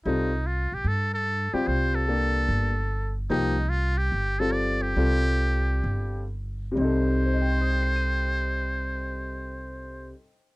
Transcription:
0.05 C2 G3 C4 D#4 F4 A4
0.47 F4
0.72 A#1 G4
0.85 G2 A4
1.14 A4
1.53 G3 C4 F4 G4, muted upright bass stroke
1.67 C2 C5
1.95 A4
2.07 A#3 D4 G4 A4
2.48 G1
3.30 C2 F3 A#3 D#4 G4
3.69 F4
3.98 G4
4.12 G1
4.39 G3 C4 F4 A4
4.52 D5
4.82 G4
4.96 C2 G3 C4 F4 A4
5.84 G1
6.72 C3 G3
6.77 C2 C4 C5
6.81 D#4 A4
7.26 C5
7.34 D#5
7.42 G5
7.51 C6
7.61 D#6
7.72 G6
7.83 C7
7.96 D#7

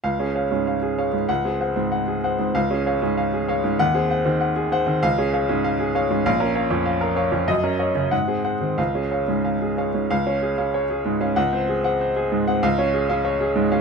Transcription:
0.04 C#2 F5
0.19 C#4 G#4
0.35 C#5 F5
0.51 G#2 C#4
0.67 F5
0.82 G#4
0.98 C#5 F5
1.13 G#2 C#4
1.29 C#2 F#5
1.45 C4 G#4
1.60 C5 F#5
1.76 G#2 C4
1.92 F#5
2.08 G#4
2.24 C5 F#5
2.39 G#2 C4
2.55 C#2 F5
2.71 C#4 G#4
2.86 C#5 F5
3.02 G#2 C#4
3.17 F5
3.33 G#4
3.48 C#5 F5
3.64 G#2 C#4
3.79 D#2 F#5
3.94 C4 G#4
4.10 C5 F#5
4.25 D#3 C4
4.41 F#5
4.56 G#4
4.72 C5 F#5
4.87 D#3 C4
5.03 C#2 F5
5.18 C#4 G#4
5.33 C#5 F5
5.49 G#2 C#4
5.64 F5
5.80 G#4
5.95 C#5 F5
6.10 G#2 C#4
6.26 A#1 F5
6.40 C#4 A#4
6.55 C#5 F5
6.70 F2 C#4
6.86 F5
7.01 A#4
7.16 C#5 F5
7.32 F2 C#4
7.48 F#2 D#5
7.63 C#4 A#4
7.79 C#5 D#5
7.95 C#3 C#4
8.11 G#2 F#5
8.28 C4 G#4
8.44 C5 F#5
8.61 D#3 C4
8.78 C#2 F5
8.95 C#4 G#4
9.12 C#5 F5
9.28 G#2 C#4
9.45 F5
9.62 G#4
9.78 C#5 F5
9.94 G#2 C#4
10.11 C#2 F5
10.27 C#4 C#5
10.42 G#4
10.58 C#4 F5
10.74 C#5
10.90 G#4
11.05 G#2
11.21 C#4 F5
11.36 C#2 F#5
11.53 C4 C5
11.69 G#4
11.84 C4 F#5
12.01 C5
12.16 G#4
12.32 G#2
12.48 C4 F#5
12.63 C#2 F5
12.78 C#4 C#5
12.94 G#4
13.09 C#4 F5
13.25 C#5
13.40 G#4
13.56 G#2
13.72 C#4 F5

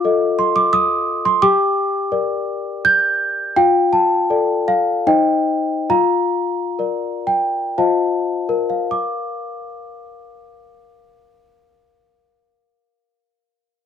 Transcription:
Already playing: F4 F5 D6
0.05 A4 D#5
0.39 C6
0.56 D6
0.73 D#6
1.25 C6
1.42 G4 G5 D6
2.12 A#4 D5
2.85 G6
3.56 F4 F5 G5
3.93 A5
4.30 A4 D5
4.68 F5
5.07 D#4 C5 D#5 G5
5.90 F4 F5 A#5
6.79 A#4 D5
7.27 G5
7.78 F4 C5 D#5 F5 A5
8.49 A#4
8.70 F5
8.91 D6

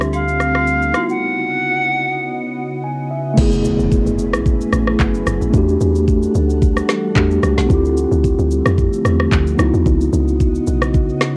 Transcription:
Already playing: D2 D3 G3 A3 C4 D4 F4 G4
0.01 cross-stick, shaker
0.13 F5, high agogo, shaker
0.28 shaker
0.40 cross-stick, shaker
0.55 cross-stick, high agogo
0.67 shaker
0.82 shaker
0.91 C#3 B3 D#4 F#4 D#5, cross-stick, high agogo, shaker
0.96 E4 F#4
1.09 F#5, shaker
2.84 G#5
3.11 E5
3.34 F#1 F#3 A3 B3 C#4 E4 G#4 B4, kick, crash, impact, shaker
3.39 E4 G#4
3.52 shaker
3.65 shaker
3.79 F#1, shaker
3.92 kick, shaker
4.06 F#1, shaker
4.19 shaker
4.33 B1, cross-stick, shaker
4.46 kick, shaker
4.61 shaker
4.73 A1, cross-stick, shaker
4.87 cross-stick
4.99 F#1, kick, clap, shaker
5.14 shaker
5.27 F#1, cross-stick, shaker
5.41 A1, shaker
5.50 E2 E3 G3 A3 D4 A4 F#5, kick, shaker
5.55 F#4 G4
5.68 shaker
5.81 E2, shaker
5.95 shaker
6.08 kick, shaker
6.23 shaker
6.35 D2, shaker
6.50 shaker
6.62 kick, shaker
6.77 cross-stick, shaker
6.89 cross-stick, snare, shaker
7.14 E2 A3 D4 F#4 G4, kick, clap, shaker
7.31 shaker
7.43 C#2, cross-stick, shaker
7.57 B1, snare, shaker
7.67 D2 D3 F3 A3 C4 E4, kick, shaker
7.71 F4 G4
7.85 shaker
7.97 shaker
8.11 D2, shaker
8.24 kick, shaker
8.39 D2, shaker
8.51 shaker
8.66 F2, cross-stick, shaker
8.78 kick, shaker
8.93 shaker
9.05 E2, cross-stick, shaker
9.20 cross-stick
9.32 D2, kick, clap, shaker
9.47 shaker
9.55 C#2 C#3 B3 D#4 F#4 D#5, cross-stick, shaker
9.60 E4 F#4
9.74 E2, shaker
9.86 C#2, kick, shaker
10.01 shaker
10.13 C#2, shaker
10.28 shaker
10.40 kick, shaker
10.55 shaker
10.67 B1, shaker
10.82 cross-stick, shaker
10.94 kick, shaker
11.09 shaker
11.21 cross-stick, snare, shaker

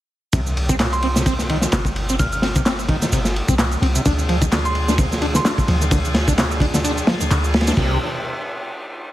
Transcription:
0.33 C2 C3, kick, ride, shaker
0.47 shaker
0.57 ride
0.69 C4, kick, shaker
0.79 A#2, snare, clap, ride, shaker
0.93 C6, ride, shaker
1.02 C4, ride
1.16 C3, snare, shaker
1.26 C4, kick, ride, shaker
1.39 snare, shaker
1.49 D#3, ride
1.61 D#3, snare, shaker
1.72 G1 C3, snare, clap, ride, shaker
1.85 kick, shaker
1.96 ride
2.09 C4, shaker
2.19 A#2 F6, kick, ride, shaker
2.32 F6, shaker
2.42 C4, snare, ride
2.56 C3, kick, shaker
2.66 C4, snare, clap, ride, shaker
2.79 ride, shaker
2.89 D#3, kick, ride
3.02 D#3, snare, shaker
3.12 G1 C3, ride, shaker
3.25 snare, shaker
3.36 ride
3.48 C2 C4, kick, shaker
3.58 A#2, snare, clap, ride, shaker
3.71 ride, shaker
3.82 C2 C4, ride
3.95 C3, shaker
4.05 D2 F3 G#3 D4 G#4, kick, ride, shaker
4.19 shaker
4.29 F3, ride
4.42 D#3, kick, shaker
4.52 D3, snare, clap, ride, shaker
4.65 C6, ride, shaker
4.75 ride
4.88 D4, snare, shaker
4.98 C3, kick, ride, shaker
5.12 snare, shaker
5.22 D4, ride
5.35 D3 C6, snare, shaker
5.45 D4 C6, snare, clap, ride, shaker
5.58 kick, shaker
5.68 D2 F3, ride
5.81 D#3, shaker
5.91 D3, kick, ride, shaker
6.05 shaker
6.14 snare, ride
6.28 D4, kick, shaker
6.38 C3, snare, clap, ride, shaker
6.51 ride, shaker
6.60 D4, kick, ride
6.74 D3, snare, shaker
6.84 D4, ride, shaker
6.98 shaker
7.07 F3, snare, ride
7.21 D2 D#3, shaker
7.31 D2 D3, clap, ride, shaker
7.44 shaker
7.54 snare, ride
7.61 snare, ride
7.67 D4, snare, ride, shaker
7.72 snare, ride
7.77 C2 C3 D#3 G3 C4 G4, kick, crash

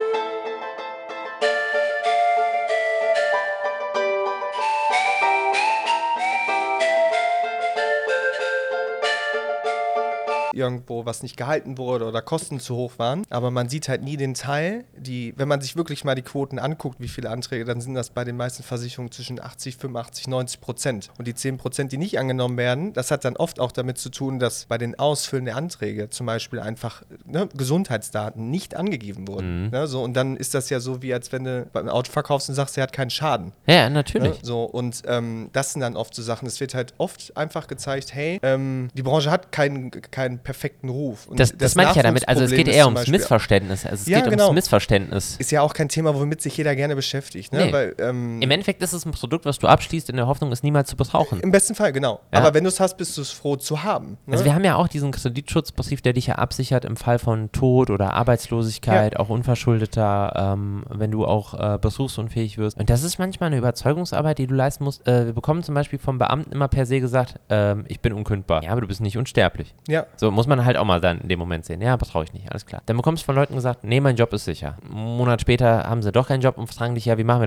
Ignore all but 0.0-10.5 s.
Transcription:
Already playing: A4 A5
0.00 E4 C5
0.13 E4 A4 C5 E5 A5
0.45 E4 C5 E5 A5
0.61 E4 C5 A5
0.78 E4 C5 E5 A5
1.09 E4 C5 E5 A5
1.25 E4 C5 A5
1.41 A4 D5 F5
1.73 A4 D5 F5
1.89 D5 F5
2.03 A4 D5 F5
2.37 A4 D5 F5
2.53 D5 F5
2.68 A4 D5 E5
3.01 A4 D5 F5
3.15 D5 F5
3.32 B4 D5 G5 B5
3.64 B4 D5 G5 B5
3.80 B4 D5 B5
3.94 G4 B4 D5 G5 B5
4.26 B4 D5 G5 B5
4.41 B4 D5 B5
4.53 B5
4.57 B4 D5 G5 A5 B5
4.90 B4 D5 F#5 G5 B5
5.03 D5 G5 B5
5.07 B4
5.21 E4 G4 C5 E5 A#5
5.52 E4 C5 E5 A5 A#5
5.69 E4 E5 A#5
5.84 E4 C5 E5 A#5
6.16 E4 C5 E5 G5 A#5
6.32 E4 E5 A#5
6.48 E4 G4 C5 E5 A#5
6.80 E4 C5 E5 A#5
6.96 E4 E5 A#5
7.10 A4 C5 F5
7.43 A4 C5 F5
7.59 C5 F5
7.76 A4 C5 D5 F5
8.07 A4 C5 F5
8.22 C5 F5
8.33 D5
8.39 A4 C5 F5
8.71 A4 C5 F5
8.87 C5 F5
9.02 A4 D5 F5
9.33 A4 D5 F5
9.49 D5 F5
9.64 A4 D5 F5
9.95 A4 D5 F5
10.12 D5 F5
10.27 A4 D5 F5 A5

